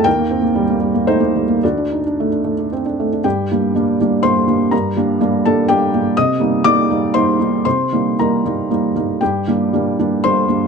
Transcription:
X:1
M:3/4
L:1/16
Q:1/4=118
K:Gm
V:1 name="Felt piano"
[Bg]8 [Ec]4 | [^Fd]8 z4 | [Gg]8 [cc']4 | [Bb]6 [Aa]2 [Gg]4 |
[ee']4 [dd']4 [cc']4 | [cc']4 [Bb]6 z2 | [Gg]8 [cc']4 |]
V:2 name="Felt piano"
E,, B, C B, G, B, G, B, A, B, G, B, | D,, D E D A, D A, D C D A, D | G,,2 [G,B,D]2 [G,B,D]2 [G,B,D]2 [G,B,D]2 [G,B,D]2 | G,,2 [G,B,D]2 [G,B,D]2 [G,B,D]2 [G,B,D]2 [G,B,D]2 |
C,2 [G,B,E]2 [G,B,E]2 [G,B,E]2 [G,B,E]2 [G,B,E]2 | C,2 [G,B,E]2 [G,B,E]2 [G,B,E]2 [G,B,E]2 [G,B,E]2 | G,,2 [G,B,D]2 [G,B,D]2 [G,B,D]2 [G,B,D]2 [G,B,D]2 |]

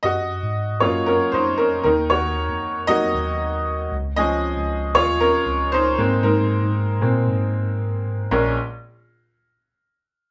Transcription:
X:1
M:4/4
L:1/16
Q:1/4=116
K:Bbm
V:1 name="Upright piano"
[Ge]4 z2 [Fd]2 [DB]2 [Ec]2 [DB]2 B2 | [Gd]6 [Ge]8 z2 | [Ae]4 z2 [Fd]2 [DB]4 [Ec]4 | [EB]12 z4 |
[A,DB]2 z12 z2 |]
V:2 name="Upright piano"
z6 [G,B,D]6 z2 [E,B,E]2- | [E,B,E]6 [G,B,E]2 z8 | [F,A,D]2 z12 [A,B,C]2- | [A,B,C]4 z2 [A,B,C]2 z8 |
B,,,2 z12 z2 |]
V:3 name="Tine electric piano" clef=bass
G,,3 A,,3 G,,3 z F,,4 E,,2 | E,,3 F,,3 F,,2 E,,6 D,,2- | D,,3 D,,3 E,,3 z D,,4 A,,2 | A,,3 A,,3 B,,2 A,,8 |
B,,,2 z12 z2 |]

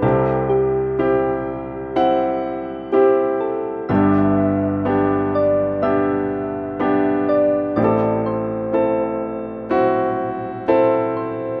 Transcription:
X:1
M:4/4
L:1/8
Q:1/4=62
K:G
V:1 name="Soft synth lead"
A G4- G G A | e3 d e3 d | d c4- c c c |]
V:2 name="Grand piano"
[CEG]2 [CEG]2 [CEf]2 [CEG]2 | [B,DG]2 [B,DG]2 [B,DG]2 [B,DG]2 | [CEGA]2 [CEA]2 [CEF]2 [CEA]2 |]
V:3 name="Grand piano" clef=bass
[C,,C,]8 | [G,,,G,,]8 | [A,,,A,,]8 |]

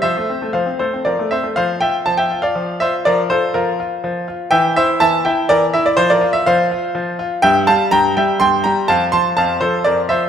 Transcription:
X:1
M:3/4
L:1/16
Q:1/4=123
K:F
V:1 name="Grand piano"
[ce]4 [cf]2 [Ac]2 [Bd]2 [ce]2 | [cf]2 [eg]2 a [eg]2 [df]3 [ce]2 | [Bd]2 [Ac]2 [FB]2 z6 | [eg]2 [ce]2 [ea]2 [eg]2 [Bd]2 e d |
c [Bd]2 e [cf]6 z2 | [eg]2 [fa]2 [gb]2 [eg]2 [gc']2 [gb]2 | [fa]2 [ac']2 [fa]2 [Ac]2 [Bd]2 [ce]2 |]
V:2 name="Grand piano" clef=bass
F, A, C A, F, C A, C F, A, C A, | F,2 F2 F,2 F2 F,2 F2 | F,2 F2 F,2 F2 F,2 F2 | E,2 E2 E,2 E2 E,2 E2 |
F,2 F2 F,2 F2 F,2 F2 | G,,2 G,2 G,,2 G,2 G,,2 G,2 | F,,2 F,2 F,,2 F,2 F,,2 F,2 |]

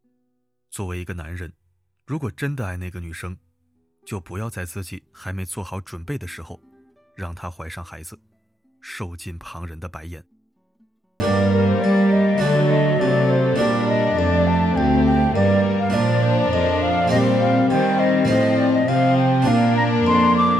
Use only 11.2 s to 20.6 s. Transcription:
X:1
M:4/4
L:1/16
Q:1/4=102
K:Gm
V:1 name="Flute"
d2 B c d2 e2 d2 e2 d2 c2 | d2 e2 d2 a2 g2 g2 d3 f | [K:Bb] d2 c d e2 f2 e2 f2 g2 e2 | e2 d e f2 g2 f2 b2 c'2 d'2 |]
V:2 name="Violin section"
B4 G4 A4 A4 | B4 G4 G4 B4 | [K:Bb] B8 c4 c4 | c4 c4 B8 |]
V:3 name="Harpsichord"
[DGB]8 [D^FA]8 | [DGB]16 | [K:Bb] [DFB]8 [CGc]8 | [CFc]8 [DFB]8 |]
V:4 name="Harpsichord" clef=bass
G,,4 G,4 D,4 C,4 | B,,4 F,,4 D,,4 G,,4 | [K:Bb] B,,4 F,,4 B,,4 E,4 | A,,4 C,4 B,,4 F,,4 |]
V:5 name="Violin section"
B,8 A,4 A,4 | D8 C4 B,4 | [K:Bb] D8 C4 C4 | C4 C4 D8 |]
V:6 name="Viola section" clef=bass
G,8 ^F,8 | G,4 A,8 G,4 | [K:Bb] F,8 G,4 G,4 | F,4 F,4 B,8 |]
V:7 name="Cello section" clef=bass
G,,4 G,4 D,4 C,4 | B,,4 F,,4 D,,4 G,,4 | [K:Bb] B,,4 F,,4 B,,4 E,4 | A,,4 C,4 B,,4 F,,4 |]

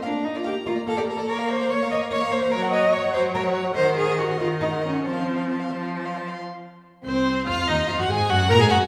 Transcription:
X:1
M:6/8
L:1/16
Q:3/8=96
K:Bb
V:1 name="Violin"
b12 | [K:Bbm] d' b d' b d' b d' b d' b d' b | b d' b d' b d' b d' b d' b d' | b c' b c' b c' b c' b c' b c' |
=a c' a c' a c' a c' a c' a c' | z6 c4 f2 | e2 f g a2 g2 b a g2 |]
V:2 name="Violin"
f z2 d f z B d f d B d | [K:Bbm] d f d f d f d f d f d f | d g d g d g d g d g d g | e g e g e g e g e g e g |
c f c f c f c f c f c f | z6 C4 F2 | E2 F G A2 G2 B A G2 |]
V:3 name="Cello"
D2 E F G2 F2 A G A2 | [K:Bbm] B2 c2 d2 e2 d2 c2 | B2 e2 d2 c2 B2 z2 | c2 A2 G2 F2 E2 D2 |
C6 z6 | z6 C,,4 F,,2 | E,,2 F,, G,, A,,2 G,,2 B,, A,, G,,2 |]
V:4 name="Viola"
B, z2 B, B, z B, B, B, B, B, B, | [K:Bbm] B,4- B, z B,4- B, z | G,4- G, z G,4- G, z | E,4- E, z E,4- E, z |
F,4- F, z F,4- F, z | z6 C4 F2 | E2 F G A2 G2 B A G2 |]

